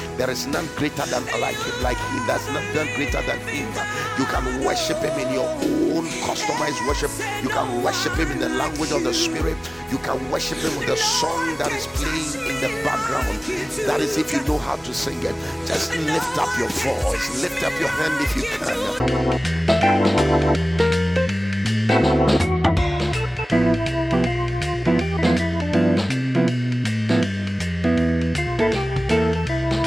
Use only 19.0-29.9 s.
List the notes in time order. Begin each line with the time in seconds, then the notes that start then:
Already playing: B3 C4 E4 F#4 A4
19.07 C2, ride
19.31 ride
19.44 E2, hi-hat pedal, ride
19.68 E5, snare, ride
19.81 G2 B3 D4 E4 F4 A4 G5, ride
20.05 snare, ride
20.17 D2 G4, hi-hat pedal, ride
20.42 ride
20.54 E2, ride
20.78 A#4, snare, ride
20.91 F2, hi-hat pedal, ride
21.16 C5, ride
21.28 G2, ride
21.52 ride
21.65 A2, hi-hat pedal, ride
21.89 B3 C4 E4 F#4 A4, snare, ride
22.01 D2, snare
22.27 snare
22.39 E2 F#4, floor tom, hi-hat pedal
22.64 E4, floor tom
22.76 D2 F4, kick, crash
23.00 snare, ride
23.12 B1 A4, hi-hat pedal, ride
23.36 B1 A4, ride
23.50 A1 F3 B3 E4, ride
23.74 ride
23.86 C2, hi-hat pedal, ride
24.11 F3 B3 E4 G4, ride
24.24 B1 F4, ride
24.48 ride
24.61 D2, hi-hat pedal, ride
24.74 B1
24.85 G1 F3 B3 E4, ride
24.98 E2 G4, ride
25.18 E4
25.23 F3 B3 E4 F4, snare, ride
25.35 F2, hi-hat pedal, ride
25.40 E4
25.60 D4, ride
25.72 G2 F3 B3 E4, ride
25.97 snare, ride
26.09 C3, hi-hat pedal, ride
26.35 F3 B3 E4, ride
26.47 B2, ride
26.72 ride
26.84 A2, hi-hat pedal, ride
27.09 F3 B3 E4, snare, ride
27.21 G2, ride
27.47 ride
27.59 F2, hi-hat pedal, ride
27.84 B3 E4, ride
27.96 E2, ride
28.21 ride
28.34 D2 F4, hi-hat pedal, ride
28.47 B1
28.59 G1 A#3 E4 A4, ride
28.72 C2 G4, snare, ride
28.96 kick, ride
29.09 E2 A#3 E4 A4, hi-hat pedal, ride
29.33 A4, ride
29.46 C2 E4, ride
29.71 snare, ride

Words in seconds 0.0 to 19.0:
There is none greater than like him, like him. There's none greater than him. You can worship him in your own customized worship. You can worship him in the language of the spirit. You can worship him with the song that is playing in the background. That is if you know how to sing it. Just lift up your voice, lift up your hand if you can,